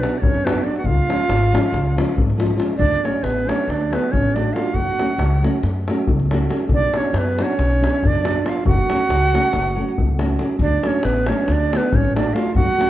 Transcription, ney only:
0, 0, Header, 1, 2, 480
1, 0, Start_track
1, 0, Tempo, 433526
1, 929, Time_signature, 9, 3, 24, 8
1, 14280, End_track
2, 0, Start_track
2, 0, Title_t, "Ney"
2, 0, Program_c, 0, 77
2, 0, Note_on_c, 0, 71, 81
2, 202, Note_on_c, 0, 74, 55
2, 218, Note_off_c, 0, 71, 0
2, 227, Note_on_c, 0, 73, 95
2, 243, Note_off_c, 0, 74, 0
2, 499, Note_on_c, 0, 71, 88
2, 516, Note_off_c, 0, 73, 0
2, 708, Note_on_c, 0, 74, 94
2, 725, Note_off_c, 0, 71, 0
2, 850, Note_off_c, 0, 74, 0
2, 857, Note_on_c, 0, 78, 61
2, 948, Note_on_c, 0, 77, 127
2, 965, Note_off_c, 0, 78, 0
2, 2413, Note_off_c, 0, 77, 0
2, 3072, Note_on_c, 0, 74, 115
2, 3374, Note_on_c, 0, 73, 82
2, 3391, Note_off_c, 0, 74, 0
2, 3579, Note_on_c, 0, 71, 83
2, 3596, Note_off_c, 0, 73, 0
2, 3859, Note_on_c, 0, 73, 88
2, 3876, Note_off_c, 0, 71, 0
2, 4097, Note_on_c, 0, 74, 84
2, 4113, Note_off_c, 0, 73, 0
2, 4354, Note_on_c, 0, 71, 84
2, 4370, Note_off_c, 0, 74, 0
2, 4559, Note_on_c, 0, 73, 90
2, 4575, Note_off_c, 0, 71, 0
2, 4808, Note_on_c, 0, 74, 86
2, 4825, Note_off_c, 0, 73, 0
2, 5016, Note_on_c, 0, 77, 89
2, 5033, Note_off_c, 0, 74, 0
2, 5257, Note_on_c, 0, 78, 114
2, 5274, Note_off_c, 0, 77, 0
2, 6014, Note_off_c, 0, 78, 0
2, 7460, Note_on_c, 0, 74, 113
2, 7723, Note_on_c, 0, 73, 87
2, 7739, Note_off_c, 0, 74, 0
2, 7943, Note_on_c, 0, 71, 88
2, 7959, Note_off_c, 0, 73, 0
2, 8225, Note_on_c, 0, 73, 99
2, 8242, Note_off_c, 0, 71, 0
2, 8930, Note_on_c, 0, 74, 103
2, 8947, Note_off_c, 0, 73, 0
2, 9394, Note_on_c, 0, 77, 81
2, 9411, Note_off_c, 0, 74, 0
2, 9593, Note_off_c, 0, 77, 0
2, 9606, Note_on_c, 0, 78, 127
2, 11273, Note_off_c, 0, 78, 0
2, 11755, Note_on_c, 0, 74, 99
2, 12035, Note_on_c, 0, 73, 82
2, 12052, Note_off_c, 0, 74, 0
2, 12231, Note_on_c, 0, 71, 84
2, 12247, Note_off_c, 0, 73, 0
2, 12494, Note_on_c, 0, 73, 80
2, 12511, Note_off_c, 0, 71, 0
2, 12752, Note_on_c, 0, 74, 94
2, 12769, Note_off_c, 0, 73, 0
2, 13027, Note_on_c, 0, 71, 82
2, 13043, Note_off_c, 0, 74, 0
2, 13238, Note_on_c, 0, 73, 94
2, 13255, Note_off_c, 0, 71, 0
2, 13462, Note_off_c, 0, 73, 0
2, 13469, Note_on_c, 0, 74, 92
2, 13658, Note_on_c, 0, 77, 89
2, 13675, Note_off_c, 0, 74, 0
2, 13884, Note_off_c, 0, 77, 0
2, 13898, Note_on_c, 0, 78, 127
2, 14280, Note_off_c, 0, 78, 0
2, 14280, End_track
0, 0, End_of_file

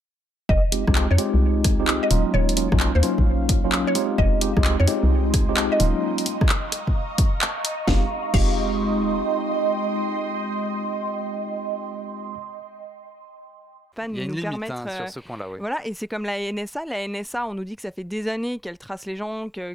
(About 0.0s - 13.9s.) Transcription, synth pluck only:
0, 0, Header, 1, 2, 480
1, 0, Start_track
1, 0, Key_signature, -4, "minor"
1, 0, Tempo, 461538
1, 512, Time_signature, 4, 2, 24, 8
1, 14478, End_track
2, 0, Start_track
2, 0, Title_t, "Synth pluck"
2, 0, Program_c, 0, 84
2, 511, Note_on_c, 0, 75, 92
2, 725, Note_off_c, 0, 75, 0
2, 1150, Note_on_c, 0, 73, 88
2, 1249, Note_off_c, 0, 73, 0
2, 2110, Note_on_c, 0, 75, 90
2, 2297, Note_off_c, 0, 75, 0
2, 2430, Note_on_c, 0, 73, 93
2, 2644, Note_off_c, 0, 73, 0
2, 3069, Note_on_c, 0, 72, 86
2, 3169, Note_off_c, 0, 72, 0
2, 4028, Note_on_c, 0, 73, 89
2, 4217, Note_off_c, 0, 73, 0
2, 4350, Note_on_c, 0, 75, 96
2, 4564, Note_off_c, 0, 75, 0
2, 4987, Note_on_c, 0, 73, 89
2, 5088, Note_off_c, 0, 73, 0
2, 5947, Note_on_c, 0, 75, 90
2, 6136, Note_off_c, 0, 75, 0
2, 8190, Note_on_c, 0, 77, 89
2, 8354, Note_off_c, 0, 77, 0
2, 8670, Note_on_c, 0, 77, 93
2, 12831, Note_off_c, 0, 77, 0
2, 14478, End_track
0, 0, End_of_file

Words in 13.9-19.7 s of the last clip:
pas Il y a nous une limite permettre. hein, euh, sur ce point-là, oui. Voilà, et c'est comme la NSA. La NSA, on nous dit que ça fait des années qu'elle trace les gens, que-